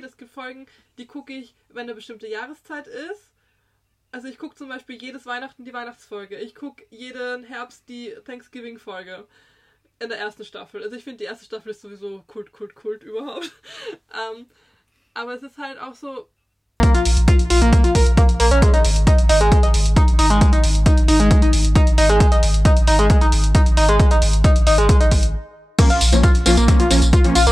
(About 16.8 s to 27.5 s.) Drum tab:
CC |----------------|----------------|----------------|----------------|
HH |xxoxxxoxxxoxxxox|xxoxxxoxxxoxxxox|xxoxxxoxxxoxxxox|xxoxxxoxxxoxxxox|
TB |----------------|----------------|----------------|----------------|
BD |o---o---o-o-o---|o---o---o---o---|o---o---o---o---|o---o---o---o---|

CC |----------------|x---------------|
HH |xxoxxxoxxxox----|xxoxxxoxxxoxxxox|
TB |----------------|x-xxx-xxx-xxx-xx|
BD |o---o---o-o-----|o---o---o---o---|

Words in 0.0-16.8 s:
Es gibt Folgen, die gucke ich, wenn eine bestimmte Jahreszeit ist. Also ich gucke zum Beispiel jedes Weihnachten die Weihnachtsfolge. Ich gucke jeden Herbst die Thanksgiving-Folge in der ersten Staffel. Also ich finde, die erste Staffel ist sowieso Kult, Kult, Kult überhaupt. ähm, aber es ist halt auch so,